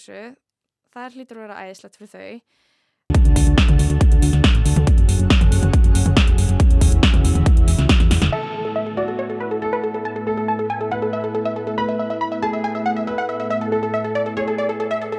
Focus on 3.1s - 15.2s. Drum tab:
CC |----------------|----------------|----------------|x---------------|
HH |xxox-xoxxxoxxxox|xxox-xoxxxoxxxox|xxoxxxoxxxoxxxox|xx-x-xxxxxxxxxxx|
SD |----o------oo---|----o-------o---|----o------ooooo|----------------|
T2 |-----o---------o|-----o-o---o----|-----o-o-------o|----------------|
BD |o-o-o---o---o---|o---o---o---o---|o-o-o---o---o---|----------------|

CC |----------------|----------------|----------------|
HH |xx-x-xxxxxxxxxxx|xx-x-xxxxxxxxxxx|xx-xxxxxxxxxxxxx|
SD |----------------|----------------|----------------|
T2 |----------------|----------------|----------------|
BD |----------------|----------------|----------------|